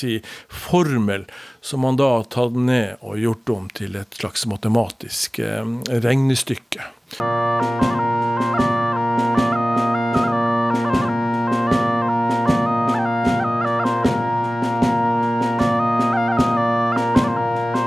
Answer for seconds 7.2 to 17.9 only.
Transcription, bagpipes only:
7.20 17.86 A#2 medium
7.20 17.86 A#3 medium
7.20 7.60 D5 medium
7.60 7.80 A#4 medium
7.80 7.90 C5 medium
7.90 7.94 D5 medium
7.94 7.99 C5 medium
7.99 8.38 A#4 medium
8.38 8.54 C5 medium
8.54 8.58 F5 loud
8.58 8.93 D5 loud
8.93 9.35 A#4 medium
8.93 8.97 C5 medium
9.35 9.52 D5 loud
9.52 9.94 D#5 medium
9.52 9.56 F5 medium
9.94 10.15 F5 medium
10.15 10.24 D#5 medium
10.24 10.32 D#5 medium
10.24 10.28 F5 medium
10.32 10.71 D5 medium
10.71 10.85 A#4 medium
10.85 10.90 D5 medium
10.90 11.01 C5 medium
11.01 11.09 C5 medium
11.01 11.05 D5 medium
11.09 11.48 A#4 medium
11.48 11.67 C5 medium
11.67 12.02 D5 medium
12.02 12.09 C5 medium
12.09 12.46 A#4 medium
12.46 12.66 D5 medium
12.66 12.94 D#5 medium
12.94 12.99 A5 medium
12.99 13.05 G5 medium
13.05 13.40 F5 medium
13.40 13.44 G5 medium
13.44 13.61 D#5 medium
13.61 13.80 D5 medium
13.61 13.65 F5 medium
13.80 13.84 F5 medium
13.84 14.04 C5 medium
14.04 15.59 A#4 medium
15.59 15.79 D5 loud
15.79 16.13 D#5 loud
16.13 16.17 G5 loud
16.17 16.28 F5 loud
16.28 16.37 F5 medium
16.28 16.32 G5 medium
16.37 16.57 D#5 medium
16.57 16.92 D5 loud
16.92 16.97 F5 medium
16.97 17.15 A#4 medium
17.15 17.24 C5 loud
17.24 17.28 D5 medium
17.28 17.37 C5 medium
17.37 17.74 A#4 medium
17.74 17.86 C5 medium

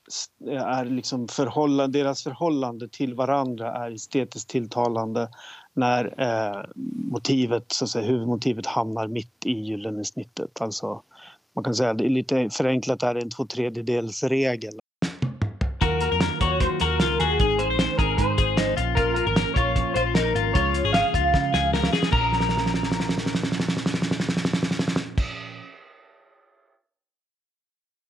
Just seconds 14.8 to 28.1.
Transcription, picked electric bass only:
15.82 16.07 D#2 loud
16.12 16.28 F2 medium
16.41 16.66 D#2 loud
16.81 17.01 D#2 medium
17.01 17.17 C#2 medium
17.20 17.37 D#2 medium
17.40 17.69 G#1 medium
17.69 17.86 A#1 loud
17.99 18.16 G#1 loud
18.18 18.35 G#2 medium
18.39 18.72 G#1 medium
18.78 19.20 A#1 loud
19.27 19.44 G#1 medium
19.56 19.81 A#1 medium
19.95 20.12 A#1 medium
20.16 20.33 A#1 medium
20.35 20.52 G#1 medium
20.55 20.80 C#2 loud
20.84 21.01 G#1 medium
21.14 21.31 C#2 medium
21.34 21.51 C#3 loud
21.53 21.87 C#2 medium
22.13 25.22 A#1 medium

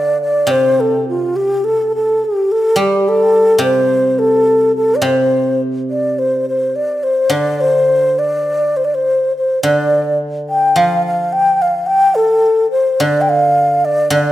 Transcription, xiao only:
0.00 0.21 D5 medium
0.22 0.52 D5 medium
0.51 0.82 C5 medium
0.80 1.08 A4 medium
1.09 1.37 F4 medium
1.36 1.66 G4 medium
1.64 1.93 A4 medium
1.95 2.26 A4 medium
2.25 2.53 G4 medium
2.52 2.79 A4 medium
2.79 3.10 G4 medium
3.08 3.63 A4 medium
3.63 4.20 C5 medium
4.19 4.75 A4 medium
4.76 4.97 A4 medium
4.95 5.05 D5 soft
5.03 5.61 C5 medium
5.90 6.20 D5 medium
6.19 6.46 C5 medium
6.49 6.77 C5 medium
6.76 7.05 D5 medium
7.03 7.34 C5 medium
7.32 7.62 D5 medium
7.61 8.20 C5 medium
8.19 8.78 D5 medium
8.77 8.86 C5 medium
8.84 8.96 D5 medium
8.94 9.37 C5 medium
9.37 9.63 C5 medium
9.64 10.17 D5 medium
10.49 10.79 G5 medium
10.78 11.06 F5 medium
11.06 11.34 F5 medium
11.32 11.63 G5 medium
11.62 11.88 F5 medium
11.86 12.17 G5 medium
12.15 12.70 A4 medium
12.71 13.02 C5 medium
13.00 13.23 D5 medium
13.21 13.31 G5 medium
13.29 13.86 F5 medium
13.85 14.12 D5 medium
14.13 14.31 D5 medium

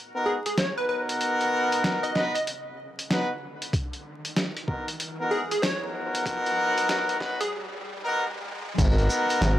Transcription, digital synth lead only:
0.26 0.39 G#4 medium
0.46 0.53 G#4 medium
0.58 0.74 C#5 loud
0.78 0.85 B4 medium
0.89 1.02 B4 medium
2.03 2.13 D#5 medium
2.15 2.28 D#5 medium
2.35 2.42 D#5 medium
5.31 5.44 G#4 medium
5.52 5.59 G#4 medium
5.62 5.79 C#5 loud
7.41 7.48 G#4 medium

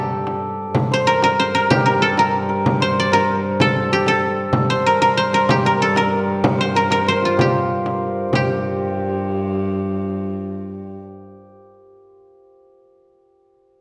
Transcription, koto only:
0.00 1.70 G4 medium
0.00 1.13 A4 medium
0.94 1.39 C5 medium
1.07 1.23 A#4 loud
1.24 1.54 A#4 loud
1.40 2.82 C5 loud
1.55 1.85 A#4 medium
1.70 3.74 G4 medium
1.86 2.08 A#4 medium
2.02 2.08 A4 medium
2.19 3.13 A#4 medium
2.82 4.54 C5 medium
3.00 4.60 D5 loud
3.13 3.67 A#4 loud
3.61 4.08 A4 loud
3.93 5.50 G4 medium
4.08 4.92 A4 medium
4.70 5.17 C5 medium
4.86 5.01 A#4 medium
5.02 5.34 A#4 medium
5.17 6.60 C5 loud
5.34 5.66 A#4 medium
5.50 7.41 G4 medium
5.66 5.88 A#4 medium
5.82 6.03 A4 medium
5.97 6.76 A#4 medium
6.61 7.08 C5 medium
6.76 6.91 A#4 medium
6.92 8.75 A#4 loud
7.08 8.80 C5 loud
7.25 9.44 F4 medium
7.41 8.35 G4 medium
8.35 11.70 G4 medium

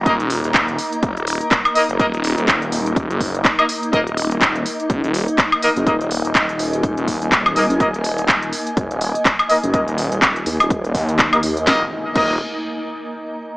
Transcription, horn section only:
0.06 0.13 A#3 medium
0.06 0.13 D#4 medium
0.06 0.13 A#4 medium
0.06 0.13 D#5 medium
1.75 1.83 A#3 medium
1.75 1.83 D#4 medium
1.75 1.83 A#4 medium
1.75 1.83 D#5 medium
2.00 2.07 A#3 medium
2.00 2.07 D#4 medium
2.00 2.07 A#4 medium
2.00 2.07 D#5 medium
3.59 3.64 A#3 medium
3.59 3.64 D#4 medium
3.59 3.64 A#4 medium
3.59 3.64 D#5 medium
3.93 4.00 A#3 medium
3.93 4.00 D#4 medium
3.93 4.00 A#4 medium
3.93 4.00 D#5 medium
5.62 5.70 A#3 medium
5.62 5.70 D#4 medium
5.62 5.70 A#4 medium
5.62 5.70 D#5 medium
5.87 5.94 A#3 medium
5.87 5.94 D#4 medium
5.87 5.94 A#4 medium
5.87 5.94 D#5 medium
7.56 7.63 A#3 medium
7.56 7.63 D#4 medium
7.56 7.63 A#4 medium
7.56 7.63 D#5 medium
7.80 7.87 A#3 medium
7.80 7.87 D#4 medium
7.80 7.87 A#4 medium
7.80 7.87 D#5 medium
9.50 9.57 A#3 medium
9.50 9.57 D#4 medium
9.50 9.57 A#4 medium
9.50 9.57 D#5 medium
9.74 9.81 A#3 medium
9.74 9.81 D#4 medium
9.74 9.81 A#4 medium
9.74 9.81 D#5 medium
11.33 11.38 A#3 medium
11.33 11.38 D#4 medium
11.33 11.38 A#4 medium
11.33 11.38 D#5 medium
11.67 11.82 A#3 medium
11.67 11.82 D#4 medium
11.67 11.82 A#4 medium
11.67 11.82 D#5 medium
12.16 12.34 A#3 medium
12.16 12.34 D#4 medium
12.16 12.34 A#4 medium
12.16 12.34 D#5 medium

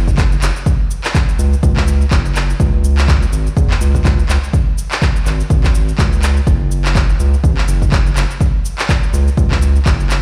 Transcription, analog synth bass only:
0.00 0.36 F#1 loud
0.42 0.51 F#1 medium
1.39 1.55 C#2 loud
1.63 2.05 C#2 loud
2.11 2.54 F#1 medium
2.60 3.26 C#2 loud
3.32 3.49 G#1 loud
3.57 3.73 E2 medium
3.81 4.23 C#2 loud
4.29 4.38 C#2 medium
5.26 5.42 G#1 loud
5.50 5.92 G#1 loud
5.98 6.41 C#2 medium
6.47 7.13 F#1 loud
7.20 7.36 C#2 loud
7.44 7.60 A1 medium
7.68 8.10 F#1 loud
8.16 8.25 F#1 medium
9.13 9.30 C#2 loud
9.37 9.80 C#2 loud
9.86 10.21 F#1 medium

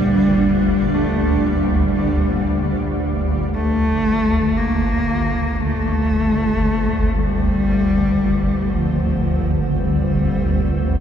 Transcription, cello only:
0.00 0.95 G3 loud
0.94 1.48 A3 medium
1.46 3.02 G3 medium
3.55 4.59 A3 loud
4.57 5.62 A#3 loud
5.61 7.17 A3 loud
7.15 8.74 G3 loud
8.72 9.77 F3 medium
9.75 11.01 G3 medium

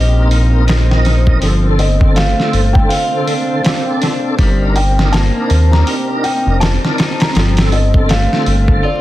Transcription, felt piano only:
0.00 1.02 D#5 medium
1.79 2.17 D#5 medium
2.16 2.77 F5 loud
2.73 2.90 G5 loud
2.88 3.96 F5 medium
4.76 5.10 G5 medium
5.12 5.67 A5 loud
5.71 6.06 A#5 loud
6.23 6.62 G5 medium
6.60 7.21 A5 loud
7.20 7.54 A#5 loud
7.72 8.10 D#5 medium
8.10 8.86 F5 loud
8.84 9.01 D5 medium

